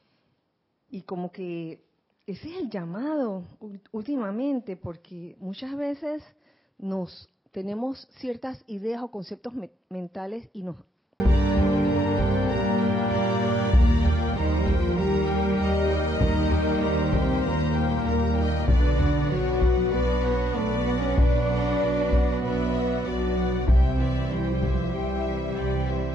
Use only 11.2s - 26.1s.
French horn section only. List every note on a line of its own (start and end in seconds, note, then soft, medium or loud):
11.26 12.16 D4 loud
12.18 12.49 C4 medium
12.50 13.72 A#3 loud
13.73 14.33 A#3 medium
14.37 14.56 D#4 loud
14.58 14.77 G4 loud
14.78 14.97 F4 medium
14.97 16.05 G4 loud
16.22 17.12 D#4 loud
17.14 17.44 C4 medium
17.46 18.68 A#3 medium
18.69 19.29 D4 medium
19.31 19.92 F#4 loud
19.93 20.55 B4 loud
20.56 20.76 A4 medium
20.78 20.98 B4 medium
20.99 21.18 C#5 medium
21.17 22.26 D5 loud
22.43 23.04 B4 medium
23.06 23.66 F#4 medium
23.67 24.29 C4 medium
24.31 24.51 E4 medium
24.52 24.72 G4 medium
24.74 24.94 F4 medium
24.92 26.15 G4 medium